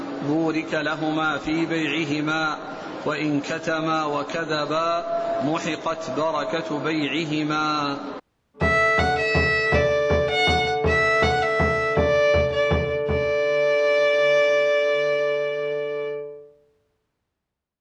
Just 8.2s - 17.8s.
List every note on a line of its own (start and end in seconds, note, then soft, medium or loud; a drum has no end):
8.60 13.07 D3 medium
8.60 9.00 E5 medium
8.60 frame drum medium
8.98 9.17 F#5 medium
8.98 frame drum medium
9.17 9.76 E5 medium
9.17 frame drum soft
9.35 frame drum medium
9.72 10.29 D5 medium
9.72 frame drum medium
10.10 frame drum medium
10.29 10.68 F#5 medium
10.29 frame drum soft
10.47 frame drum medium
10.84 11.24 E5 medium
10.84 frame drum medium
11.22 11.44 F#5 medium
11.22 frame drum medium
11.41 11.97 E5 medium
11.41 frame drum soft
11.59 frame drum medium
11.97 12.49 D5 medium
11.97 frame drum medium
12.16 frame drum soft
12.34 frame drum medium
12.52 12.91 D5 medium
12.71 frame drum medium
13.07 16.10 D3 medium
13.07 16.07 D5 medium
13.07 frame drum medium